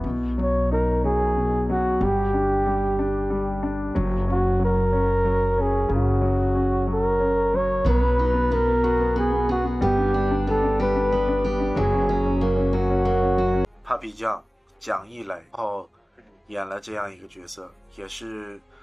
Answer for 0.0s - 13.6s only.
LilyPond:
<<
  \new Staff \with { instrumentName = "Flugelhorn" } { \time 6/8 \key fis \mixolydian \tempo 4. = 62 r8 cis''8 ais'8 gis'4 fis'8 | g'2~ g'8 r8 | r8 fis'8 ais'4. gis'8 | fis'4. ais'4 cis''8 |
b'4 ais'4 gis'8 fis'8 | g'4 a'8 b'4 r8 | gis'4 r8 fis'4. | }
  \new Staff \with { instrumentName = "Steel-string acoustic guitar" } { \time 6/8 \key fis \mixolydian r2. | r2. | r2. | r2. |
fis8 dis'8 b8 gis'8 b8 gis'8 | b8 d'8 b8 g'8 b8 g'8 | fis8 cis'8 ais8 fis'8 ais8 fis'8 | }
  \new Staff \with { instrumentName = "Grand piano" } { \time 6/8 \key fis \mixolydian b,8 fis8 dis'8 fis8 b,8 fis8 | g8 d'8 g8 d'8 g8 d'8 | fis8 cis'8 fis8 cis'8 fis8 cis'8 | cis8 fis8 cis'8 fis8 cis'8 fis8 |
b16 b16 b16 b16 b16 b16 fis'16 b16 b16 b16 b16 b16 | g16 d'16 g16 d'16 g16 d'16 g16 d'16 g16 d'16 g16 d'16 | fis16 cis'16 fis16 cis'16 fis16 cis'16 fis16 cis'16 fis16 cis'16 fis16 cis'16 | }
  \new Staff \with { instrumentName = "Upright bass" } { \clef bass \time 6/8 \key fis \mixolydian b,,2. | g,,2. | fis,,2. | fis,,2. |
b,,2. | g,,2. | fis,,2. | }
>>